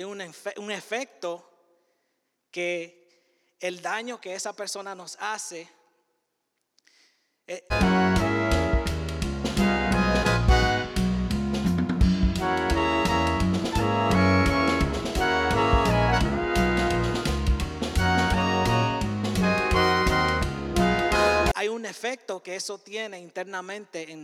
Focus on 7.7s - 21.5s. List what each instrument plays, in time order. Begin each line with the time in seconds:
Already playing: saxophone section C#4, trumpet section F4 D#5 G#5
7.79 upright bass F#2, saxophone section G#3 E4, trombone section A#3 C#4 F#4, trumpet section E4 A#4 C#5 F#5, kick, ride
8.15 upright bass G#2, trombone section A#3 C#4 E4, trumpet section C#4 G#4 A#4 E5, kick, hi-hat pedal, ride
8.51 upright bass E2, kick, snare, ride
8.73 kick
8.86 upright bass D#2, kick, hi-hat pedal, ride
9.08 ride
9.21 upright bass C#2, saxophone section B3 F4, kick, ride
9.44 snare
9.56 upright bass C2, trombone section G#3 B3 F4, trumpet section D#4 G#4 B4 F5, kick, hi-hat pedal, ride
9.88 upright bass B1, trombone section B2 F3 G#3, trumpet section F4 D#5, kick, ride
9.92 trumpet section B4 G#5
10.14 snare
10.23 upright bass A#1, trombone section B2 F3 G#3, trumpet section F4 B4 D#5 G#5, kick, hi-hat pedal, ride
10.47 trombone section B3 D#4 F#4, trumpet section D#4 G#4 B4 F#5, kick, crash
10.62 upright bass G#1, saxophone section G#3 F#4
10.84 muted upright bass stroke
10.96 upright bass B1, kick, hi-hat pedal, ride
11.30 upright bass C#2, saxophone section F4, kick, ride
11.53 snare
11.65 upright bass F2, hi-hat pedal, high tom
11.78 high tom
11.88 muted upright bass stroke, high tom
11.99 upright bass F#2, saxophone section G#3 E4, kick, crash
12.23 kick
12.35 upright bass E2, trombone section A#3 F#4, kick, hi-hat pedal, ride
12.39 trombone section C#4, trumpet section E4 A#4 C#5 F#5
12.57 ride
12.70 upright bass D#2, trombone section C#3 A#3 E4, kick, ride
12.74 trumpet section G#4 C#5 E5 A#5
13.05 upright bass E2, trombone section C#3 E3 A#3, trumpet section G#4 C#5 E5 A#5, kick, hi-hat pedal, ride
13.27 ride
13.40 upright bass F#2, kick, ride
13.53 snare
13.62 muted upright bass stroke, snare
13.71 trumpet section A5
13.75 upright bass G#2, trombone section C#3 E3 A#3, trumpet section G#4 C#5 A#5, kick, hi-hat pedal, ride
13.79 trumpet section E5
14.10 upright bass F#2, trombone section E3 A#3 C#4, trumpet section A#4 E5 G#5 C#6, kick, ride
14.46 upright bass E2, trombone section E3 A#3 C#4, trumpet section A#4 E5 G#5 C#6, kick, hi-hat pedal, ride
14.67 snare, ride
14.80 upright bass C#2, kick, ride
14.93 snare
15.02 muted upright bass stroke, snare
15.15 upright bass D#2, trombone section A#3 C#4 F#4, trumpet section E4 A#4 F#5, kick, hi-hat pedal, ride
15.19 trumpet section C#5
15.50 upright bass G#1, trombone section C#3 E3 A#3, trumpet section G#4 C#5 E5 A#5, kick, ride
15.73 kick
15.85 upright bass A#1, trombone section C#3 E3 G#3, trumpet section E4 A#4 G#5, kick, hi-hat pedal, ride
15.89 trumpet section C#5
16.08 trombone section A#3 C#4 F#4, trumpet section E4 A#4 C#5 F#5
16.20 upright bass C#2, saxophone section D#3 B3 F4, trombone section G#3 B3 F4, trumpet section D#4 G#4 B4 F5, kick, ride
16.42 muted upright bass stroke
16.55 upright bass B1, kick, hi-hat pedal, ride
16.77 snare, ride
16.90 upright bass A#1, kick, ride
17.03 snare
17.14 snare
17.25 upright bass C#2, kick, snare, hi-hat pedal, ride
17.46 kick, ride
17.60 upright bass D#2, saxophone section C#4 F#4, kick, ride
17.82 snare
17.95 upright bass F2, trombone section C#4 F#4, trumpet section D#4 A#4 C#5 F#5, kick, hi-hat pedal, ride
17.99 trombone section A#3
18.17 snare
18.30 upright bass F#2, trombone section C#3 F#3 A#3, trumpet section F#4 C#5 D#5 A#5, kick, ride
18.65 upright bass A#2, trombone section C#3 F#3 A#3, trumpet section F#4 C#5 D#5 A#5, kick, hi-hat pedal, ride
18.88 muted upright bass stroke
19.01 upright bass G#2, saxophone section D#3 C4 F#4, kick, ride
19.23 snare
19.35 upright bass F#2, trombone section C3 D#3 G#3, kick, hi-hat pedal, ride
19.40 trumpet section F#4 C5 D#5 G#5
19.57 muted upright bass stroke, ride
19.71 upright bass F2, trombone section D#3 C4 F#4, trumpet section A#4 D#5 F#5 C6, kick, ride
20.05 upright bass D#2, trombone section D#3 F#3 C4, trumpet section A#4 D#5 F#5 C6, kick, hi-hat pedal, ride
20.28 ride
20.41 upright bass C#2, saxophone section D#3 G#3 B3 F4, kick, ride
20.74 upright bass B1, trombone section G#3 B3 F4, trumpet section D#4 G#4 B4 F5, kick, hi-hat pedal, ride
20.98 muted upright bass stroke, ride
21.10 upright bass D#2, trombone section B2 F3 G#3, trumpet section F4 B4 D#5 G#5, kick, ride
21.43 upright bass G#1, trombone section G#3 B3 F4, trumpet section D#4 G#4 B4 F5, kick, hi-hat pedal, ride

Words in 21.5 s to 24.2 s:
hay un efecto que eso tiene internamente en